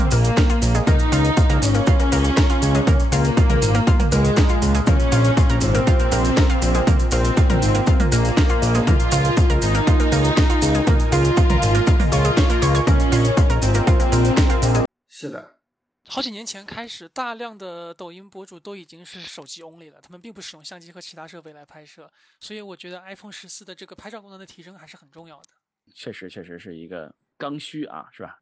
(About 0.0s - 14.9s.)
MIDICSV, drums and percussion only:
0, 0, Header, 1, 2, 480
1, 0, Start_track
1, 0, Key_signature, -5, "minor"
1, 0, Tempo, 500000
1, 837, Time_signature, 4, 2, 24, 8
1, 14261, End_track
2, 0, Start_track
2, 0, Title_t, "Drums"
2, 106, Note_on_c, 9, 70, 92
2, 115, Note_on_c, 9, 46, 108
2, 202, Note_off_c, 9, 70, 0
2, 211, Note_off_c, 9, 46, 0
2, 233, Note_on_c, 9, 70, 41
2, 237, Note_on_c, 9, 42, 56
2, 329, Note_off_c, 9, 70, 0
2, 333, Note_off_c, 9, 42, 0
2, 356, Note_on_c, 9, 38, 125
2, 356, Note_on_c, 9, 42, 59
2, 357, Note_on_c, 9, 36, 125
2, 360, Note_on_c, 9, 70, 52
2, 452, Note_off_c, 9, 38, 0
2, 452, Note_off_c, 9, 42, 0
2, 453, Note_off_c, 9, 36, 0
2, 456, Note_off_c, 9, 70, 0
2, 474, Note_on_c, 9, 70, 28
2, 477, Note_on_c, 9, 42, 58
2, 570, Note_off_c, 9, 70, 0
2, 573, Note_off_c, 9, 42, 0
2, 595, Note_on_c, 9, 70, 92
2, 596, Note_on_c, 9, 46, 110
2, 691, Note_off_c, 9, 70, 0
2, 692, Note_off_c, 9, 46, 0
2, 717, Note_on_c, 9, 42, 55
2, 718, Note_on_c, 9, 70, 40
2, 813, Note_off_c, 9, 42, 0
2, 814, Note_off_c, 9, 70, 0
2, 836, Note_on_c, 9, 42, 58
2, 836, Note_on_c, 9, 45, 82
2, 837, Note_on_c, 9, 36, 122
2, 837, Note_on_c, 9, 70, 55
2, 932, Note_off_c, 9, 42, 0
2, 932, Note_off_c, 9, 45, 0
2, 933, Note_off_c, 9, 36, 0
2, 933, Note_off_c, 9, 70, 0
2, 951, Note_on_c, 9, 70, 28
2, 957, Note_on_c, 9, 42, 57
2, 1047, Note_off_c, 9, 70, 0
2, 1053, Note_off_c, 9, 42, 0
2, 1076, Note_on_c, 9, 46, 114
2, 1081, Note_on_c, 9, 70, 95
2, 1172, Note_off_c, 9, 46, 0
2, 1177, Note_off_c, 9, 70, 0
2, 1197, Note_on_c, 9, 42, 55
2, 1199, Note_on_c, 9, 70, 39
2, 1293, Note_off_c, 9, 42, 0
2, 1295, Note_off_c, 9, 70, 0
2, 1314, Note_on_c, 9, 70, 58
2, 1315, Note_on_c, 9, 42, 56
2, 1317, Note_on_c, 9, 36, 127
2, 1410, Note_off_c, 9, 70, 0
2, 1411, Note_off_c, 9, 42, 0
2, 1413, Note_off_c, 9, 36, 0
2, 1436, Note_on_c, 9, 42, 56
2, 1436, Note_on_c, 9, 70, 27
2, 1532, Note_off_c, 9, 42, 0
2, 1532, Note_off_c, 9, 70, 0
2, 1555, Note_on_c, 9, 46, 111
2, 1561, Note_on_c, 9, 70, 103
2, 1651, Note_off_c, 9, 46, 0
2, 1657, Note_off_c, 9, 70, 0
2, 1676, Note_on_c, 9, 42, 53
2, 1678, Note_on_c, 9, 70, 40
2, 1772, Note_off_c, 9, 42, 0
2, 1774, Note_off_c, 9, 70, 0
2, 1792, Note_on_c, 9, 70, 58
2, 1795, Note_on_c, 9, 42, 54
2, 1797, Note_on_c, 9, 36, 124
2, 1888, Note_off_c, 9, 70, 0
2, 1891, Note_off_c, 9, 42, 0
2, 1893, Note_off_c, 9, 36, 0
2, 1916, Note_on_c, 9, 42, 54
2, 1918, Note_on_c, 9, 70, 27
2, 2012, Note_off_c, 9, 42, 0
2, 2014, Note_off_c, 9, 70, 0
2, 2036, Note_on_c, 9, 46, 113
2, 2037, Note_on_c, 9, 70, 89
2, 2132, Note_off_c, 9, 46, 0
2, 2133, Note_off_c, 9, 70, 0
2, 2153, Note_on_c, 9, 70, 41
2, 2157, Note_on_c, 9, 42, 55
2, 2249, Note_off_c, 9, 70, 0
2, 2253, Note_off_c, 9, 42, 0
2, 2274, Note_on_c, 9, 70, 58
2, 2276, Note_on_c, 9, 38, 124
2, 2276, Note_on_c, 9, 42, 56
2, 2277, Note_on_c, 9, 36, 123
2, 2370, Note_off_c, 9, 70, 0
2, 2372, Note_off_c, 9, 38, 0
2, 2372, Note_off_c, 9, 42, 0
2, 2373, Note_off_c, 9, 36, 0
2, 2397, Note_on_c, 9, 42, 56
2, 2400, Note_on_c, 9, 70, 26
2, 2493, Note_off_c, 9, 42, 0
2, 2496, Note_off_c, 9, 70, 0
2, 2515, Note_on_c, 9, 46, 108
2, 2519, Note_on_c, 9, 70, 92
2, 2611, Note_off_c, 9, 46, 0
2, 2615, Note_off_c, 9, 70, 0
2, 2637, Note_on_c, 9, 42, 54
2, 2641, Note_on_c, 9, 70, 43
2, 2733, Note_off_c, 9, 42, 0
2, 2737, Note_off_c, 9, 70, 0
2, 2756, Note_on_c, 9, 42, 56
2, 2756, Note_on_c, 9, 45, 81
2, 2757, Note_on_c, 9, 36, 122
2, 2763, Note_on_c, 9, 70, 53
2, 2852, Note_off_c, 9, 42, 0
2, 2852, Note_off_c, 9, 45, 0
2, 2853, Note_off_c, 9, 36, 0
2, 2859, Note_off_c, 9, 70, 0
2, 2875, Note_on_c, 9, 70, 27
2, 2877, Note_on_c, 9, 42, 54
2, 2971, Note_off_c, 9, 70, 0
2, 2973, Note_off_c, 9, 42, 0
2, 2996, Note_on_c, 9, 46, 107
2, 2997, Note_on_c, 9, 70, 96
2, 3092, Note_off_c, 9, 46, 0
2, 3093, Note_off_c, 9, 70, 0
2, 3116, Note_on_c, 9, 70, 44
2, 3117, Note_on_c, 9, 42, 53
2, 3212, Note_off_c, 9, 70, 0
2, 3213, Note_off_c, 9, 42, 0
2, 3236, Note_on_c, 9, 42, 54
2, 3237, Note_on_c, 9, 36, 124
2, 3239, Note_on_c, 9, 70, 60
2, 3332, Note_off_c, 9, 42, 0
2, 3333, Note_off_c, 9, 36, 0
2, 3335, Note_off_c, 9, 70, 0
2, 3357, Note_on_c, 9, 42, 55
2, 3357, Note_on_c, 9, 45, 85
2, 3359, Note_on_c, 9, 70, 27
2, 3453, Note_off_c, 9, 42, 0
2, 3453, Note_off_c, 9, 45, 0
2, 3455, Note_off_c, 9, 70, 0
2, 3476, Note_on_c, 9, 46, 110
2, 3477, Note_on_c, 9, 70, 96
2, 3572, Note_off_c, 9, 46, 0
2, 3573, Note_off_c, 9, 70, 0
2, 3596, Note_on_c, 9, 70, 41
2, 3597, Note_on_c, 9, 42, 52
2, 3692, Note_off_c, 9, 70, 0
2, 3693, Note_off_c, 9, 42, 0
2, 3716, Note_on_c, 9, 42, 53
2, 3717, Note_on_c, 9, 36, 121
2, 3720, Note_on_c, 9, 70, 50
2, 3812, Note_off_c, 9, 42, 0
2, 3813, Note_off_c, 9, 36, 0
2, 3816, Note_off_c, 9, 70, 0
2, 3837, Note_on_c, 9, 42, 53
2, 3837, Note_on_c, 9, 45, 93
2, 3838, Note_on_c, 9, 70, 29
2, 3933, Note_off_c, 9, 42, 0
2, 3933, Note_off_c, 9, 45, 0
2, 3934, Note_off_c, 9, 70, 0
2, 3953, Note_on_c, 9, 70, 103
2, 3956, Note_on_c, 9, 46, 112
2, 4049, Note_off_c, 9, 70, 0
2, 4052, Note_off_c, 9, 46, 0
2, 4076, Note_on_c, 9, 42, 54
2, 4080, Note_on_c, 9, 70, 39
2, 4172, Note_off_c, 9, 42, 0
2, 4176, Note_off_c, 9, 70, 0
2, 4189, Note_on_c, 9, 70, 49
2, 4196, Note_on_c, 9, 38, 118
2, 4196, Note_on_c, 9, 42, 53
2, 4197, Note_on_c, 9, 36, 127
2, 4285, Note_off_c, 9, 70, 0
2, 4292, Note_off_c, 9, 38, 0
2, 4292, Note_off_c, 9, 42, 0
2, 4293, Note_off_c, 9, 36, 0
2, 4309, Note_on_c, 9, 70, 29
2, 4316, Note_on_c, 9, 42, 53
2, 4405, Note_off_c, 9, 70, 0
2, 4412, Note_off_c, 9, 42, 0
2, 4435, Note_on_c, 9, 46, 108
2, 4436, Note_on_c, 9, 70, 89
2, 4531, Note_off_c, 9, 46, 0
2, 4532, Note_off_c, 9, 70, 0
2, 4556, Note_on_c, 9, 42, 53
2, 4561, Note_on_c, 9, 70, 40
2, 4652, Note_off_c, 9, 42, 0
2, 4657, Note_off_c, 9, 70, 0
2, 4672, Note_on_c, 9, 70, 55
2, 4676, Note_on_c, 9, 42, 55
2, 4676, Note_on_c, 9, 45, 85
2, 4677, Note_on_c, 9, 36, 118
2, 4768, Note_off_c, 9, 70, 0
2, 4772, Note_off_c, 9, 42, 0
2, 4772, Note_off_c, 9, 45, 0
2, 4773, Note_off_c, 9, 36, 0
2, 4797, Note_on_c, 9, 42, 53
2, 4800, Note_on_c, 9, 70, 26
2, 4893, Note_off_c, 9, 42, 0
2, 4896, Note_off_c, 9, 70, 0
2, 4914, Note_on_c, 9, 70, 86
2, 4916, Note_on_c, 9, 46, 106
2, 5010, Note_off_c, 9, 70, 0
2, 5012, Note_off_c, 9, 46, 0
2, 5033, Note_on_c, 9, 70, 38
2, 5037, Note_on_c, 9, 42, 54
2, 5129, Note_off_c, 9, 70, 0
2, 5133, Note_off_c, 9, 42, 0
2, 5155, Note_on_c, 9, 42, 54
2, 5157, Note_on_c, 9, 36, 120
2, 5158, Note_on_c, 9, 70, 52
2, 5251, Note_off_c, 9, 42, 0
2, 5253, Note_off_c, 9, 36, 0
2, 5254, Note_off_c, 9, 70, 0
2, 5273, Note_on_c, 9, 70, 26
2, 5276, Note_on_c, 9, 42, 53
2, 5369, Note_off_c, 9, 70, 0
2, 5372, Note_off_c, 9, 42, 0
2, 5385, Note_on_c, 9, 70, 94
2, 5395, Note_on_c, 9, 46, 106
2, 5481, Note_off_c, 9, 70, 0
2, 5491, Note_off_c, 9, 46, 0
2, 5516, Note_on_c, 9, 42, 54
2, 5518, Note_on_c, 9, 70, 37
2, 5612, Note_off_c, 9, 42, 0
2, 5614, Note_off_c, 9, 70, 0
2, 5635, Note_on_c, 9, 42, 55
2, 5637, Note_on_c, 9, 36, 115
2, 5637, Note_on_c, 9, 70, 49
2, 5731, Note_off_c, 9, 42, 0
2, 5733, Note_off_c, 9, 36, 0
2, 5733, Note_off_c, 9, 70, 0
2, 5755, Note_on_c, 9, 70, 29
2, 5756, Note_on_c, 9, 42, 54
2, 5851, Note_off_c, 9, 70, 0
2, 5852, Note_off_c, 9, 42, 0
2, 5872, Note_on_c, 9, 70, 95
2, 5875, Note_on_c, 9, 46, 109
2, 5968, Note_off_c, 9, 70, 0
2, 5971, Note_off_c, 9, 46, 0
2, 5997, Note_on_c, 9, 42, 55
2, 6001, Note_on_c, 9, 70, 42
2, 6093, Note_off_c, 9, 42, 0
2, 6097, Note_off_c, 9, 70, 0
2, 6115, Note_on_c, 9, 38, 116
2, 6115, Note_on_c, 9, 42, 54
2, 6116, Note_on_c, 9, 70, 54
2, 6117, Note_on_c, 9, 36, 121
2, 6211, Note_off_c, 9, 38, 0
2, 6211, Note_off_c, 9, 42, 0
2, 6212, Note_off_c, 9, 70, 0
2, 6213, Note_off_c, 9, 36, 0
2, 6237, Note_on_c, 9, 42, 55
2, 6245, Note_on_c, 9, 70, 25
2, 6333, Note_off_c, 9, 42, 0
2, 6341, Note_off_c, 9, 70, 0
2, 6354, Note_on_c, 9, 70, 88
2, 6355, Note_on_c, 9, 46, 108
2, 6450, Note_off_c, 9, 70, 0
2, 6451, Note_off_c, 9, 46, 0
2, 6477, Note_on_c, 9, 42, 54
2, 6477, Note_on_c, 9, 70, 41
2, 6573, Note_off_c, 9, 42, 0
2, 6573, Note_off_c, 9, 70, 0
2, 6596, Note_on_c, 9, 42, 58
2, 6596, Note_on_c, 9, 45, 87
2, 6597, Note_on_c, 9, 36, 112
2, 6599, Note_on_c, 9, 70, 51
2, 6692, Note_off_c, 9, 42, 0
2, 6692, Note_off_c, 9, 45, 0
2, 6693, Note_off_c, 9, 36, 0
2, 6695, Note_off_c, 9, 70, 0
2, 6715, Note_on_c, 9, 70, 28
2, 6717, Note_on_c, 9, 42, 56
2, 6811, Note_off_c, 9, 70, 0
2, 6813, Note_off_c, 9, 42, 0
2, 6827, Note_on_c, 9, 70, 97
2, 6836, Note_on_c, 9, 46, 103
2, 6923, Note_off_c, 9, 70, 0
2, 6932, Note_off_c, 9, 46, 0
2, 6957, Note_on_c, 9, 42, 58
2, 6957, Note_on_c, 9, 70, 36
2, 7053, Note_off_c, 9, 42, 0
2, 7053, Note_off_c, 9, 70, 0
2, 7073, Note_on_c, 9, 70, 55
2, 7077, Note_on_c, 9, 36, 117
2, 7077, Note_on_c, 9, 42, 57
2, 7169, Note_off_c, 9, 70, 0
2, 7173, Note_off_c, 9, 36, 0
2, 7173, Note_off_c, 9, 42, 0
2, 7197, Note_on_c, 9, 42, 55
2, 7197, Note_on_c, 9, 45, 87
2, 7199, Note_on_c, 9, 70, 27
2, 7293, Note_off_c, 9, 42, 0
2, 7293, Note_off_c, 9, 45, 0
2, 7295, Note_off_c, 9, 70, 0
2, 7316, Note_on_c, 9, 46, 100
2, 7317, Note_on_c, 9, 70, 91
2, 7412, Note_off_c, 9, 46, 0
2, 7413, Note_off_c, 9, 70, 0
2, 7437, Note_on_c, 9, 42, 55
2, 7437, Note_on_c, 9, 70, 37
2, 7533, Note_off_c, 9, 42, 0
2, 7533, Note_off_c, 9, 70, 0
2, 7551, Note_on_c, 9, 70, 49
2, 7557, Note_on_c, 9, 36, 114
2, 7557, Note_on_c, 9, 42, 55
2, 7647, Note_off_c, 9, 70, 0
2, 7653, Note_off_c, 9, 36, 0
2, 7653, Note_off_c, 9, 42, 0
2, 7678, Note_on_c, 9, 42, 55
2, 7678, Note_on_c, 9, 45, 100
2, 7684, Note_on_c, 9, 70, 28
2, 7774, Note_off_c, 9, 42, 0
2, 7774, Note_off_c, 9, 45, 0
2, 7780, Note_off_c, 9, 70, 0
2, 7796, Note_on_c, 9, 70, 97
2, 7797, Note_on_c, 9, 46, 105
2, 7892, Note_off_c, 9, 70, 0
2, 7893, Note_off_c, 9, 46, 0
2, 7918, Note_on_c, 9, 42, 55
2, 7918, Note_on_c, 9, 70, 43
2, 8014, Note_off_c, 9, 42, 0
2, 8014, Note_off_c, 9, 70, 0
2, 8037, Note_on_c, 9, 36, 117
2, 8037, Note_on_c, 9, 38, 115
2, 8037, Note_on_c, 9, 42, 58
2, 8039, Note_on_c, 9, 70, 48
2, 8133, Note_off_c, 9, 36, 0
2, 8133, Note_off_c, 9, 38, 0
2, 8133, Note_off_c, 9, 42, 0
2, 8135, Note_off_c, 9, 70, 0
2, 8150, Note_on_c, 9, 70, 27
2, 8158, Note_on_c, 9, 42, 57
2, 8246, Note_off_c, 9, 70, 0
2, 8254, Note_off_c, 9, 42, 0
2, 8277, Note_on_c, 9, 46, 101
2, 8281, Note_on_c, 9, 70, 89
2, 8373, Note_off_c, 9, 46, 0
2, 8377, Note_off_c, 9, 70, 0
2, 8396, Note_on_c, 9, 70, 38
2, 8398, Note_on_c, 9, 42, 57
2, 8492, Note_off_c, 9, 70, 0
2, 8494, Note_off_c, 9, 42, 0
2, 8517, Note_on_c, 9, 36, 108
2, 8517, Note_on_c, 9, 42, 60
2, 8517, Note_on_c, 9, 45, 85
2, 8522, Note_on_c, 9, 70, 50
2, 8613, Note_off_c, 9, 36, 0
2, 8613, Note_off_c, 9, 42, 0
2, 8613, Note_off_c, 9, 45, 0
2, 8618, Note_off_c, 9, 70, 0
2, 8637, Note_on_c, 9, 70, 27
2, 8638, Note_on_c, 9, 42, 59
2, 8733, Note_off_c, 9, 70, 0
2, 8734, Note_off_c, 9, 42, 0
2, 8751, Note_on_c, 9, 70, 93
2, 8757, Note_on_c, 9, 46, 100
2, 8847, Note_off_c, 9, 70, 0
2, 8853, Note_off_c, 9, 46, 0
2, 8877, Note_on_c, 9, 70, 40
2, 8878, Note_on_c, 9, 42, 60
2, 8973, Note_off_c, 9, 70, 0
2, 8974, Note_off_c, 9, 42, 0
2, 8992, Note_on_c, 9, 70, 53
2, 8997, Note_on_c, 9, 36, 115
2, 8997, Note_on_c, 9, 42, 61
2, 9088, Note_off_c, 9, 70, 0
2, 9093, Note_off_c, 9, 36, 0
2, 9093, Note_off_c, 9, 42, 0
2, 9118, Note_on_c, 9, 42, 60
2, 9127, Note_on_c, 9, 70, 23
2, 9214, Note_off_c, 9, 42, 0
2, 9223, Note_off_c, 9, 70, 0
2, 9232, Note_on_c, 9, 70, 93
2, 9237, Note_on_c, 9, 46, 100
2, 9328, Note_off_c, 9, 70, 0
2, 9333, Note_off_c, 9, 46, 0
2, 9358, Note_on_c, 9, 42, 56
2, 9358, Note_on_c, 9, 70, 34
2, 9454, Note_off_c, 9, 42, 0
2, 9454, Note_off_c, 9, 70, 0
2, 9477, Note_on_c, 9, 36, 114
2, 9477, Note_on_c, 9, 42, 58
2, 9479, Note_on_c, 9, 70, 48
2, 9573, Note_off_c, 9, 36, 0
2, 9573, Note_off_c, 9, 42, 0
2, 9575, Note_off_c, 9, 70, 0
2, 9598, Note_on_c, 9, 42, 57
2, 9601, Note_on_c, 9, 70, 26
2, 9694, Note_off_c, 9, 42, 0
2, 9697, Note_off_c, 9, 70, 0
2, 9716, Note_on_c, 9, 70, 81
2, 9717, Note_on_c, 9, 46, 102
2, 9812, Note_off_c, 9, 70, 0
2, 9813, Note_off_c, 9, 46, 0
2, 9834, Note_on_c, 9, 70, 39
2, 9838, Note_on_c, 9, 42, 58
2, 9930, Note_off_c, 9, 70, 0
2, 9934, Note_off_c, 9, 42, 0
2, 9957, Note_on_c, 9, 36, 119
2, 9957, Note_on_c, 9, 38, 120
2, 9957, Note_on_c, 9, 42, 60
2, 9957, Note_on_c, 9, 70, 46
2, 10053, Note_off_c, 9, 36, 0
2, 10053, Note_off_c, 9, 38, 0
2, 10053, Note_off_c, 9, 42, 0
2, 10053, Note_off_c, 9, 70, 0
2, 10077, Note_on_c, 9, 42, 59
2, 10085, Note_on_c, 9, 70, 27
2, 10173, Note_off_c, 9, 42, 0
2, 10181, Note_off_c, 9, 70, 0
2, 10194, Note_on_c, 9, 70, 89
2, 10197, Note_on_c, 9, 46, 102
2, 10290, Note_off_c, 9, 70, 0
2, 10293, Note_off_c, 9, 46, 0
2, 10315, Note_on_c, 9, 70, 36
2, 10318, Note_on_c, 9, 42, 57
2, 10411, Note_off_c, 9, 70, 0
2, 10414, Note_off_c, 9, 42, 0
2, 10434, Note_on_c, 9, 70, 50
2, 10436, Note_on_c, 9, 42, 62
2, 10436, Note_on_c, 9, 45, 82
2, 10437, Note_on_c, 9, 36, 112
2, 10530, Note_off_c, 9, 70, 0
2, 10532, Note_off_c, 9, 42, 0
2, 10532, Note_off_c, 9, 45, 0
2, 10533, Note_off_c, 9, 36, 0
2, 10557, Note_on_c, 9, 42, 58
2, 10558, Note_on_c, 9, 70, 25
2, 10653, Note_off_c, 9, 42, 0
2, 10654, Note_off_c, 9, 70, 0
2, 10676, Note_on_c, 9, 46, 103
2, 10677, Note_on_c, 9, 70, 89
2, 10772, Note_off_c, 9, 46, 0
2, 10773, Note_off_c, 9, 70, 0
2, 10796, Note_on_c, 9, 70, 41
2, 10797, Note_on_c, 9, 42, 59
2, 10892, Note_off_c, 9, 70, 0
2, 10893, Note_off_c, 9, 42, 0
2, 10914, Note_on_c, 9, 70, 51
2, 10917, Note_on_c, 9, 36, 116
2, 10917, Note_on_c, 9, 42, 59
2, 11010, Note_off_c, 9, 70, 0
2, 11013, Note_off_c, 9, 36, 0
2, 11013, Note_off_c, 9, 42, 0
2, 11038, Note_on_c, 9, 42, 60
2, 11038, Note_on_c, 9, 45, 87
2, 11039, Note_on_c, 9, 70, 25
2, 11134, Note_off_c, 9, 42, 0
2, 11134, Note_off_c, 9, 45, 0
2, 11135, Note_off_c, 9, 70, 0
2, 11156, Note_on_c, 9, 46, 105
2, 11161, Note_on_c, 9, 70, 95
2, 11252, Note_off_c, 9, 46, 0
2, 11257, Note_off_c, 9, 70, 0
2, 11277, Note_on_c, 9, 42, 59
2, 11278, Note_on_c, 9, 70, 36
2, 11373, Note_off_c, 9, 42, 0
2, 11374, Note_off_c, 9, 70, 0
2, 11393, Note_on_c, 9, 70, 51
2, 11397, Note_on_c, 9, 36, 113
2, 11397, Note_on_c, 9, 42, 60
2, 11489, Note_off_c, 9, 70, 0
2, 11493, Note_off_c, 9, 36, 0
2, 11493, Note_off_c, 9, 42, 0
2, 11515, Note_on_c, 9, 70, 27
2, 11517, Note_on_c, 9, 45, 93
2, 11517, Note_on_c, 9, 46, 61
2, 11611, Note_off_c, 9, 70, 0
2, 11613, Note_off_c, 9, 45, 0
2, 11613, Note_off_c, 9, 46, 0
2, 11637, Note_on_c, 9, 46, 105
2, 11638, Note_on_c, 9, 70, 91
2, 11733, Note_off_c, 9, 46, 0
2, 11734, Note_off_c, 9, 70, 0
2, 11754, Note_on_c, 9, 70, 40
2, 11758, Note_on_c, 9, 42, 58
2, 11850, Note_off_c, 9, 70, 0
2, 11854, Note_off_c, 9, 42, 0
2, 11876, Note_on_c, 9, 70, 52
2, 11877, Note_on_c, 9, 36, 117
2, 11877, Note_on_c, 9, 38, 120
2, 11877, Note_on_c, 9, 42, 62
2, 11972, Note_off_c, 9, 70, 0
2, 11973, Note_off_c, 9, 36, 0
2, 11973, Note_off_c, 9, 38, 0
2, 11973, Note_off_c, 9, 42, 0
2, 11998, Note_on_c, 9, 42, 60
2, 11998, Note_on_c, 9, 70, 27
2, 12094, Note_off_c, 9, 42, 0
2, 12094, Note_off_c, 9, 70, 0
2, 12116, Note_on_c, 9, 70, 94
2, 12117, Note_on_c, 9, 46, 101
2, 12212, Note_off_c, 9, 70, 0
2, 12213, Note_off_c, 9, 46, 0
2, 12238, Note_on_c, 9, 42, 58
2, 12244, Note_on_c, 9, 70, 39
2, 12334, Note_off_c, 9, 42, 0
2, 12340, Note_off_c, 9, 70, 0
2, 12357, Note_on_c, 9, 36, 117
2, 12357, Note_on_c, 9, 42, 61
2, 12357, Note_on_c, 9, 45, 78
2, 12360, Note_on_c, 9, 70, 49
2, 12453, Note_off_c, 9, 36, 0
2, 12453, Note_off_c, 9, 42, 0
2, 12453, Note_off_c, 9, 45, 0
2, 12456, Note_off_c, 9, 70, 0
2, 12478, Note_on_c, 9, 42, 59
2, 12485, Note_on_c, 9, 70, 26
2, 12574, Note_off_c, 9, 42, 0
2, 12581, Note_off_c, 9, 70, 0
2, 12597, Note_on_c, 9, 46, 106
2, 12598, Note_on_c, 9, 70, 85
2, 12693, Note_off_c, 9, 46, 0
2, 12694, Note_off_c, 9, 70, 0
2, 12717, Note_on_c, 9, 70, 43
2, 12718, Note_on_c, 9, 42, 60
2, 12813, Note_off_c, 9, 70, 0
2, 12814, Note_off_c, 9, 42, 0
2, 12837, Note_on_c, 9, 36, 120
2, 12837, Note_on_c, 9, 42, 62
2, 12837, Note_on_c, 9, 70, 55
2, 12933, Note_off_c, 9, 36, 0
2, 12933, Note_off_c, 9, 42, 0
2, 12933, Note_off_c, 9, 70, 0
2, 12958, Note_on_c, 9, 42, 58
2, 12961, Note_on_c, 9, 70, 28
2, 13054, Note_off_c, 9, 42, 0
2, 13057, Note_off_c, 9, 70, 0
2, 13076, Note_on_c, 9, 46, 105
2, 13077, Note_on_c, 9, 70, 89
2, 13172, Note_off_c, 9, 46, 0
2, 13173, Note_off_c, 9, 70, 0
2, 13192, Note_on_c, 9, 70, 42
2, 13198, Note_on_c, 9, 42, 59
2, 13288, Note_off_c, 9, 70, 0
2, 13294, Note_off_c, 9, 42, 0
2, 13316, Note_on_c, 9, 42, 60
2, 13317, Note_on_c, 9, 36, 118
2, 13320, Note_on_c, 9, 70, 48
2, 13412, Note_off_c, 9, 42, 0
2, 13413, Note_off_c, 9, 36, 0
2, 13416, Note_off_c, 9, 70, 0
2, 13438, Note_on_c, 9, 42, 60
2, 13444, Note_on_c, 9, 70, 28
2, 13534, Note_off_c, 9, 42, 0
2, 13540, Note_off_c, 9, 70, 0
2, 13556, Note_on_c, 9, 46, 106
2, 13562, Note_on_c, 9, 70, 87
2, 13652, Note_off_c, 9, 46, 0
2, 13658, Note_off_c, 9, 70, 0
2, 13678, Note_on_c, 9, 42, 59
2, 13680, Note_on_c, 9, 70, 37
2, 13774, Note_off_c, 9, 42, 0
2, 13776, Note_off_c, 9, 70, 0
2, 13797, Note_on_c, 9, 36, 120
2, 13797, Note_on_c, 9, 38, 125
2, 13797, Note_on_c, 9, 42, 59
2, 13797, Note_on_c, 9, 70, 51
2, 13893, Note_off_c, 9, 36, 0
2, 13893, Note_off_c, 9, 38, 0
2, 13893, Note_off_c, 9, 42, 0
2, 13893, Note_off_c, 9, 70, 0
2, 13914, Note_on_c, 9, 70, 25
2, 13918, Note_on_c, 9, 42, 60
2, 14010, Note_off_c, 9, 70, 0
2, 14014, Note_off_c, 9, 42, 0
2, 14036, Note_on_c, 9, 46, 106
2, 14041, Note_on_c, 9, 70, 86
2, 14132, Note_off_c, 9, 46, 0
2, 14137, Note_off_c, 9, 70, 0
2, 14156, Note_on_c, 9, 70, 42
2, 14157, Note_on_c, 9, 42, 58
2, 14252, Note_off_c, 9, 70, 0
2, 14253, Note_off_c, 9, 42, 0
2, 14261, End_track
0, 0, End_of_file